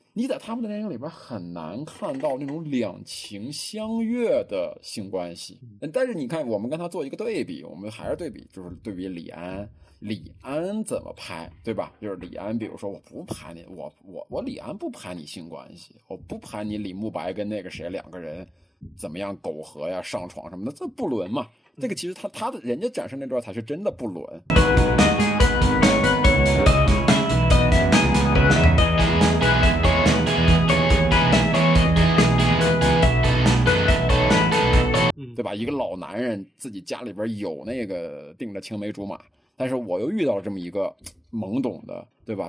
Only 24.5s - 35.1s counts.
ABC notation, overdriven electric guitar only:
X:1
M:5/4
L:1/8
Q:1/4=141
K:E
V:1 name="Overdriven electric guitar"
z8 z2 | z8 z2 | z [G,B,EG] z [G,B,EG] z [G,B,EG] z [G,B,EG] z [G,B,EG] | z [G,B,EG] z [G,B,EG] z [G,B,EG] z [G,B,EG] z [G,B,EG] |
z [F,B,DA] z [F,B,DA] z [F,B,DA] z [F,B,DA] z [F,B,DA] |]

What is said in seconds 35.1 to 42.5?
对吧？一个老男人自己家里边有那个定的青梅竹马，但是我又遇到了这么一个懵懂的，对吧？